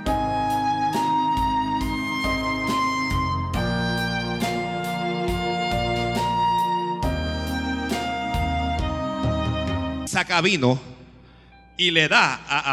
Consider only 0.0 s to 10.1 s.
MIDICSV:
0, 0, Header, 1, 6, 480
1, 0, Start_track
1, 0, Key_signature, -3, "major"
1, 0, Tempo, 870827
1, 32, Time_signature, 4, 2, 24, 8
1, 3392, Tempo, 883652
1, 5519, End_track
2, 0, Start_track
2, 0, Title_t, "Violin"
2, 0, Program_c, 0, 40
2, 40, Note_on_c, 0, 80, 110
2, 513, Note_on_c, 0, 82, 96
2, 521, Note_off_c, 0, 80, 0
2, 995, Note_on_c, 0, 84, 114
2, 1004, Note_off_c, 0, 82, 0
2, 1473, Note_off_c, 0, 84, 0
2, 1480, Note_on_c, 0, 84, 104
2, 1813, Note_off_c, 0, 84, 0
2, 1955, Note_on_c, 0, 79, 112
2, 2432, Note_on_c, 0, 77, 91
2, 2440, Note_off_c, 0, 79, 0
2, 2910, Note_off_c, 0, 77, 0
2, 2913, Note_on_c, 0, 77, 107
2, 3396, Note_on_c, 0, 82, 103
2, 3404, Note_off_c, 0, 77, 0
2, 3751, Note_off_c, 0, 82, 0
2, 3874, Note_on_c, 0, 79, 101
2, 4355, Note_on_c, 0, 77, 84
2, 4363, Note_off_c, 0, 79, 0
2, 4829, Note_off_c, 0, 77, 0
2, 4834, Note_on_c, 0, 75, 90
2, 5519, Note_off_c, 0, 75, 0
2, 5519, End_track
3, 0, Start_track
3, 0, Title_t, "Grand piano"
3, 0, Program_c, 1, 0
3, 0, Control_c, 1, 64, 127
3, 30, Note_on_c, 1, 60, 74
3, 32, Note_on_c, 1, 44, 63
3, 33, Note_on_c, 1, 51, 61
3, 33, Note_on_c, 1, 68, 63
3, 36, Note_on_c, 1, 75, 84
3, 39, Control_c, 1, 64, 0
3, 140, Control_c, 1, 64, 127
3, 731, Note_off_c, 1, 44, 0
3, 731, Note_off_c, 1, 51, 0
3, 944, Note_off_c, 1, 60, 0
3, 945, Note_off_c, 1, 68, 0
3, 947, Note_off_c, 1, 75, 0
3, 1233, Note_on_c, 1, 60, 71
3, 1235, Note_on_c, 1, 68, 63
3, 1237, Note_on_c, 1, 75, 76
3, 1915, Note_off_c, 1, 60, 0
3, 1916, Note_off_c, 1, 68, 0
3, 1917, Note_off_c, 1, 75, 0
3, 1951, Note_on_c, 1, 58, 70
3, 1952, Note_on_c, 1, 65, 73
3, 1953, Note_on_c, 1, 53, 63
3, 1954, Note_on_c, 1, 46, 67
3, 1956, Note_on_c, 1, 74, 83
3, 1958, Control_c, 1, 64, 0
3, 2038, Control_c, 1, 64, 127
3, 2649, Note_off_c, 1, 46, 0
3, 2649, Note_off_c, 1, 53, 0
3, 2862, Note_off_c, 1, 58, 0
3, 2862, Note_off_c, 1, 65, 0
3, 2864, Note_off_c, 1, 74, 0
3, 3143, Note_on_c, 1, 65, 62
3, 3145, Note_on_c, 1, 58, 67
3, 3146, Note_on_c, 1, 74, 77
3, 3829, Note_off_c, 1, 65, 0
3, 3830, Note_off_c, 1, 58, 0
3, 3831, Note_off_c, 1, 74, 0
3, 3866, Note_on_c, 1, 60, 69
3, 3868, Note_on_c, 1, 46, 61
3, 3868, Note_on_c, 1, 67, 68
3, 3870, Note_on_c, 1, 75, 76
3, 3875, Control_c, 1, 64, 0
3, 3979, Control_c, 1, 64, 127
3, 4561, Note_off_c, 1, 46, 0
3, 4774, Note_off_c, 1, 60, 0
3, 4776, Note_off_c, 1, 67, 0
3, 4776, Note_off_c, 1, 75, 0
3, 5064, Note_on_c, 1, 60, 63
3, 5066, Note_on_c, 1, 67, 60
3, 5067, Note_on_c, 1, 75, 70
3, 5519, Note_off_c, 1, 60, 0
3, 5519, Note_off_c, 1, 67, 0
3, 5519, Note_off_c, 1, 75, 0
3, 5519, End_track
4, 0, Start_track
4, 0, Title_t, "String section"
4, 0, Program_c, 2, 48
4, 0, Note_on_c, 2, 51, 74
4, 40, Note_on_c, 2, 48, 83
4, 40, Note_on_c, 2, 56, 68
4, 42, Note_on_c, 2, 63, 81
4, 1930, Note_off_c, 2, 51, 0
4, 1935, Note_off_c, 2, 48, 0
4, 1936, Note_off_c, 2, 56, 0
4, 1936, Note_off_c, 2, 63, 0
4, 1957, Note_on_c, 2, 50, 81
4, 1957, Note_on_c, 2, 58, 75
4, 1958, Note_on_c, 2, 53, 75
4, 1958, Note_on_c, 2, 65, 85
4, 3852, Note_off_c, 2, 50, 0
4, 3853, Note_off_c, 2, 53, 0
4, 3853, Note_off_c, 2, 58, 0
4, 3853, Note_off_c, 2, 65, 0
4, 3871, Note_on_c, 2, 55, 68
4, 3871, Note_on_c, 2, 63, 84
4, 3872, Note_on_c, 2, 58, 74
4, 3874, Note_on_c, 2, 48, 75
4, 4816, Note_off_c, 2, 58, 0
4, 4826, Note_on_c, 2, 60, 65
4, 5519, Note_off_c, 2, 48, 0
4, 5519, Note_off_c, 2, 55, 0
4, 5519, Note_off_c, 2, 60, 0
4, 5519, Note_off_c, 2, 63, 0
4, 5519, End_track
5, 0, Start_track
5, 0, Title_t, "Fingered electric bass"
5, 0, Program_c, 3, 33
5, 33, Note_on_c, 3, 32, 88
5, 731, Note_off_c, 3, 32, 0
5, 755, Note_on_c, 3, 32, 93
5, 1092, Note_off_c, 3, 32, 0
5, 1234, Note_on_c, 3, 32, 84
5, 1690, Note_off_c, 3, 32, 0
5, 1714, Note_on_c, 3, 29, 82
5, 1935, Note_off_c, 3, 29, 0
5, 1951, Note_on_c, 3, 34, 96
5, 3128, Note_off_c, 3, 34, 0
5, 3149, Note_on_c, 3, 34, 88
5, 3608, Note_off_c, 3, 34, 0
5, 3863, Note_on_c, 3, 39, 87
5, 4559, Note_off_c, 3, 39, 0
5, 4581, Note_on_c, 3, 39, 87
5, 4922, Note_off_c, 3, 39, 0
5, 5063, Note_on_c, 3, 39, 77
5, 5519, Note_off_c, 3, 39, 0
5, 5519, End_track
6, 0, Start_track
6, 0, Title_t, "Drums"
6, 35, Note_on_c, 9, 36, 101
6, 37, Note_on_c, 9, 42, 85
6, 90, Note_off_c, 9, 36, 0
6, 92, Note_off_c, 9, 42, 0
6, 276, Note_on_c, 9, 42, 62
6, 331, Note_off_c, 9, 42, 0
6, 512, Note_on_c, 9, 42, 89
6, 521, Note_on_c, 9, 38, 108
6, 567, Note_off_c, 9, 42, 0
6, 576, Note_off_c, 9, 38, 0
6, 755, Note_on_c, 9, 36, 81
6, 755, Note_on_c, 9, 42, 69
6, 810, Note_off_c, 9, 36, 0
6, 811, Note_off_c, 9, 42, 0
6, 997, Note_on_c, 9, 36, 90
6, 998, Note_on_c, 9, 42, 92
6, 1052, Note_off_c, 9, 36, 0
6, 1053, Note_off_c, 9, 42, 0
6, 1235, Note_on_c, 9, 36, 81
6, 1235, Note_on_c, 9, 42, 55
6, 1290, Note_off_c, 9, 42, 0
6, 1291, Note_off_c, 9, 36, 0
6, 1473, Note_on_c, 9, 42, 80
6, 1479, Note_on_c, 9, 38, 105
6, 1529, Note_off_c, 9, 42, 0
6, 1535, Note_off_c, 9, 38, 0
6, 1710, Note_on_c, 9, 42, 64
6, 1714, Note_on_c, 9, 36, 92
6, 1765, Note_off_c, 9, 42, 0
6, 1769, Note_off_c, 9, 36, 0
6, 1949, Note_on_c, 9, 42, 85
6, 1951, Note_on_c, 9, 36, 96
6, 2004, Note_off_c, 9, 42, 0
6, 2006, Note_off_c, 9, 36, 0
6, 2191, Note_on_c, 9, 42, 66
6, 2247, Note_off_c, 9, 42, 0
6, 2426, Note_on_c, 9, 42, 85
6, 2436, Note_on_c, 9, 38, 107
6, 2482, Note_off_c, 9, 42, 0
6, 2491, Note_off_c, 9, 38, 0
6, 2669, Note_on_c, 9, 42, 72
6, 2724, Note_off_c, 9, 42, 0
6, 2911, Note_on_c, 9, 36, 85
6, 2913, Note_on_c, 9, 42, 85
6, 2966, Note_off_c, 9, 36, 0
6, 2968, Note_off_c, 9, 42, 0
6, 3150, Note_on_c, 9, 36, 82
6, 3150, Note_on_c, 9, 42, 55
6, 3205, Note_off_c, 9, 36, 0
6, 3205, Note_off_c, 9, 42, 0
6, 3279, Note_on_c, 9, 38, 33
6, 3334, Note_off_c, 9, 38, 0
6, 3389, Note_on_c, 9, 42, 82
6, 3395, Note_on_c, 9, 38, 107
6, 3444, Note_off_c, 9, 42, 0
6, 3450, Note_off_c, 9, 38, 0
6, 3625, Note_on_c, 9, 42, 69
6, 3680, Note_off_c, 9, 42, 0
6, 3866, Note_on_c, 9, 36, 94
6, 3866, Note_on_c, 9, 42, 87
6, 3920, Note_off_c, 9, 36, 0
6, 3920, Note_off_c, 9, 42, 0
6, 4106, Note_on_c, 9, 42, 66
6, 4160, Note_off_c, 9, 42, 0
6, 4337, Note_on_c, 9, 42, 89
6, 4346, Note_on_c, 9, 38, 100
6, 4392, Note_off_c, 9, 42, 0
6, 4401, Note_off_c, 9, 38, 0
6, 4580, Note_on_c, 9, 36, 83
6, 4580, Note_on_c, 9, 42, 66
6, 4634, Note_off_c, 9, 36, 0
6, 4634, Note_off_c, 9, 42, 0
6, 4821, Note_on_c, 9, 48, 50
6, 4823, Note_on_c, 9, 36, 84
6, 4876, Note_off_c, 9, 48, 0
6, 4877, Note_off_c, 9, 36, 0
6, 5065, Note_on_c, 9, 47, 71
6, 5119, Note_off_c, 9, 47, 0
6, 5184, Note_on_c, 9, 47, 62
6, 5239, Note_off_c, 9, 47, 0
6, 5304, Note_on_c, 9, 45, 82
6, 5359, Note_off_c, 9, 45, 0
6, 5519, End_track
0, 0, End_of_file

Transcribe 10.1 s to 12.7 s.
saca vino y le da a